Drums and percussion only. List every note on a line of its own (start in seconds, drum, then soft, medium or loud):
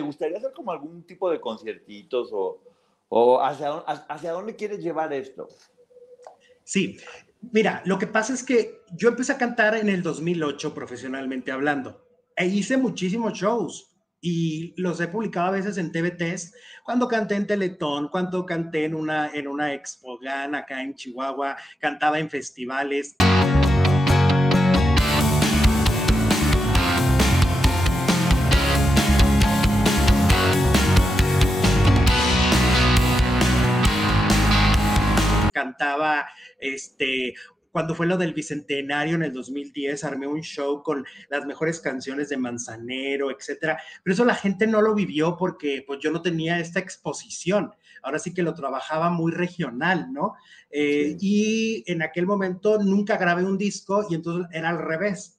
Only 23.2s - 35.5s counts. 24.98 kick loud
24.98 open hi-hat medium
25.21 open hi-hat medium
25.42 snare medium
25.42 open hi-hat medium
25.64 kick medium
25.64 open hi-hat medium
25.87 kick loud
25.87 open hi-hat medium
26.08 kick medium
26.08 open hi-hat soft
26.31 snare loud
26.31 open hi-hat medium
26.53 kick medium
26.53 open hi-hat soft
26.75 kick loud
26.75 open hi-hat medium
26.98 open hi-hat soft
27.20 snare loud
27.20 open hi-hat medium
27.42 kick medium
27.42 open hi-hat soft
27.64 kick loud
27.64 open hi-hat medium
27.86 kick medium
27.86 open hi-hat soft
28.08 snare loud
28.08 open hi-hat medium
28.31 kick medium
28.31 open hi-hat soft
28.53 kick loud
28.53 open hi-hat medium
28.75 open hi-hat soft
28.97 snare loud
28.97 open hi-hat medium
29.19 kick medium
29.19 open hi-hat soft
29.41 kick loud
29.41 open hi-hat medium
29.64 kick medium
29.64 open hi-hat soft
29.86 snare loud
29.86 open hi-hat medium
30.08 kick medium
30.08 open hi-hat soft
30.30 kick loud
30.30 open hi-hat medium
30.53 open hi-hat medium
30.74 snare loud
30.74 open hi-hat medium
30.97 kick medium
30.97 open hi-hat soft
31.19 kick loud
31.19 open hi-hat medium
31.41 kick medium
31.41 open hi-hat soft
31.63 snare medium
31.85 mid tom medium
31.96 floor tom medium
32.07 kick loud
32.07 crash loud
32.19 snare soft
32.52 snare medium
32.52 open hi-hat medium
32.97 kick loud
32.97 open hi-hat medium
33.19 kick medium
33.41 snare medium
33.41 open hi-hat soft
33.85 kick loud
33.85 open hi-hat soft
34.30 snare loud
34.30 open hi-hat soft
34.74 kick loud
34.74 open hi-hat soft
34.96 kick medium
35.17 snare loud
35.17 open hi-hat soft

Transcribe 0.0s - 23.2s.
gustaría hacer como algún tipo de conciertitos o, o hacia, hacia dónde quieres llevar esto? Sí, Mira, lo que pasa es que yo empecé a cantar en el 2008 profesionalmente hablando e hice muchísimos shows y los he publicado a veces en TVTs, cuando canté en Teletón, cuando canté en una, en una Expo GAN acá en Chihuahua, cantaba en festivales,